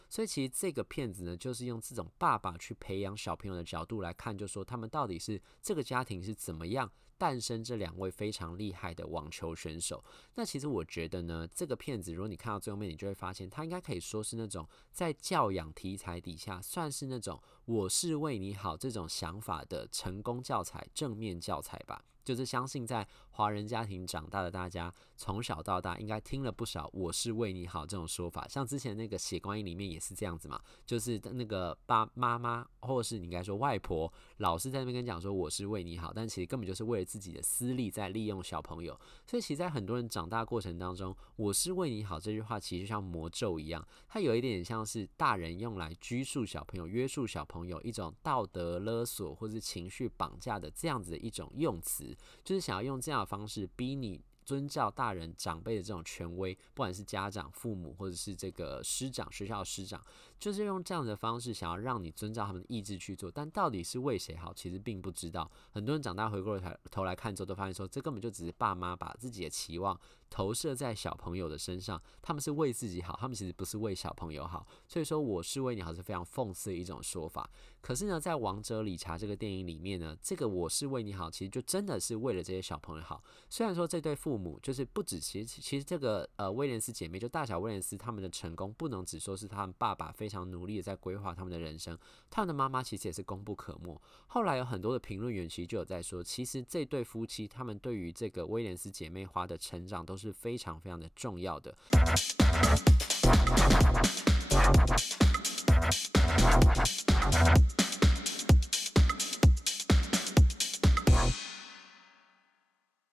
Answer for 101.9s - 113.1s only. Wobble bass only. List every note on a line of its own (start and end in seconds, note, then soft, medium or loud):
101.93 102.15 E2 loud
102.40 102.62 E2 loud
102.63 102.74 D2 loud
103.23 103.55 E1 loud
103.57 103.68 F#1 loud
103.70 103.79 E1 loud
103.81 104.02 E1 loud
104.51 104.73 F#1 loud
104.74 104.85 E1 medium
104.88 104.96 E1 loud
105.68 105.90 E2 medium
106.15 106.37 E2 medium
106.38 106.73 E1 loud
106.75 106.84 E1 medium
107.09 107.30 F#1 loud
107.32 107.54 E2 loud
111.07 111.29 E1 loud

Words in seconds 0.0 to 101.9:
所以其实这个片子呢，就是用这种爸爸去培养小朋友的角度来看，就说他们到底是这个家庭是怎么样诞生这两位非常厉害的网球选手。那其实我觉得呢，这个片子如果你看到最后面，你就会发现，它应该可以说是那种在教养题材底下，算是那种我是为你好这种想法的成功教材、正面教材吧。就是相信在华人家庭长大的大家，从小到大应该听了不少我。是为你好这种说法，像之前那个《血观音》里面也是这样子嘛，就是那个爸妈妈，或者是你应该说外婆，老是在那边跟你讲说我是为你好，但其实根本就是为了自己的私利在利用小朋友。所以其实，在很多人长大过程当中，“我是为你好”这句话其实就像魔咒一样，它有一点像是大人用来拘束小朋友、约束小朋友一种道德勒索或是情绪绑架的这样子的一种用词，就是想要用这样的方式逼你。遵照大人长辈的这种权威，不管是家长、父母，或者是这个师长、学校的师长，就是用这样的方式想要让你遵照他们的意志去做。但到底是为谁好，其实并不知道。很多人长大回过头来看之后，都发现说，这根本就只是爸妈把自己的期望投射在小朋友的身上。他们是为自己好，他们其实不是为小朋友好。所以说，我是为你好是非常讽刺的一种说法。可是呢，在《王者理查》这个电影里面呢，这个我是为你好，其实就真的是为了这些小朋友好。虽然说这对父母。母就是不止，其实其实这个呃威廉斯姐妹就大小威廉斯他们的成功不能只说是他们爸爸非常努力的在规划他们的人生，他们的妈妈其实也是功不可没。后来有很多的评论员其实就有在说，其实这对夫妻他们对于这个威廉斯姐妹花的成长都是非常非常的重要的。